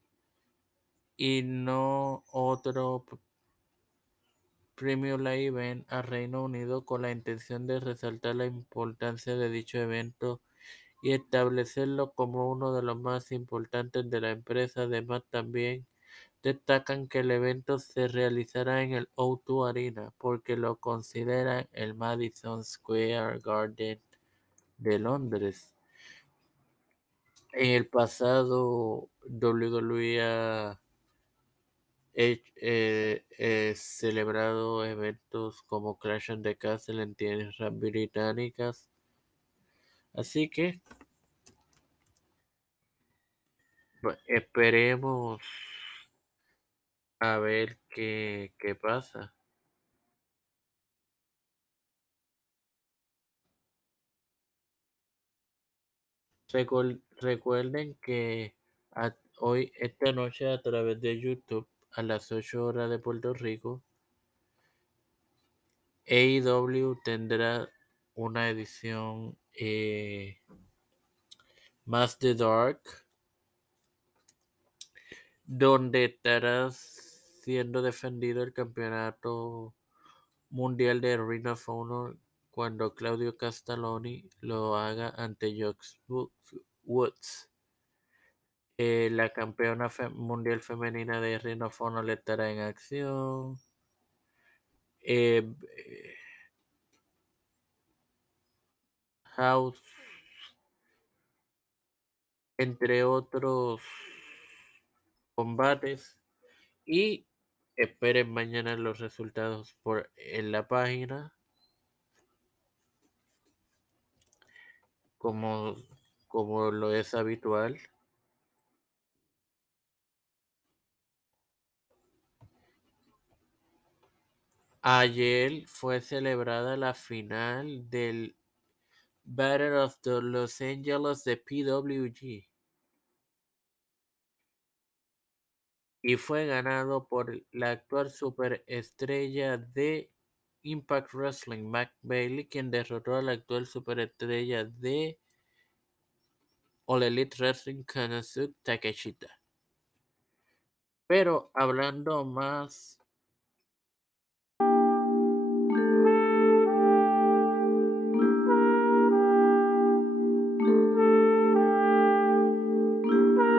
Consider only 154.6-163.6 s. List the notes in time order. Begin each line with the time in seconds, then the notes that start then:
Already playing: A#3 D4 E4 G4
155.70 A3 D4
155.75 G4 A4
156.05 A4
156.66 G4
158.14 A#3 D4
158.19 E4 G4
158.48 A#4
159.11 G4
160.60 A3 D4
160.65 G4 A4
160.95 A4
161.55 G4
163.04 A#3 D4
163.09 E4 G4
163.38 A#4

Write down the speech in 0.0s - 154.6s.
y no otro Premium Live Event a Reino Unido con la intención de resaltar la importancia de dicho evento y establecerlo como uno de los más importantes de la empresa. Además, también destacan que el evento se realizará en el O2 Arena porque lo consideran el Madison Square Garden de Londres. En el pasado, WWE ha eh, celebrado eventos como Clash of the Castle en tierras británicas. Así que esperemos a ver qué, qué pasa. Recuerden que hoy, esta noche, a través de YouTube, a las 8 horas de Puerto Rico, AEW tendrá una edición eh, más de Dark donde estará siendo defendido el campeonato mundial de Ring of Honor cuando Claudio Castelloni lo haga ante Jox Woods. Eh, la campeona mundial femenina de Ring of Honor estará en acción. Eh, House, entre otros combates y esperen mañana los resultados por en la página como, como lo es habitual. Ayer fue celebrada la final del Battle of the Los Angeles de PWG. y fue ganado por la actual superestrella de Impact Wrestling, Mac Bailey, quien derrotó a la actual superestrella de All Elite Wrestling, Kanazuke Takeshita. Pero hablando más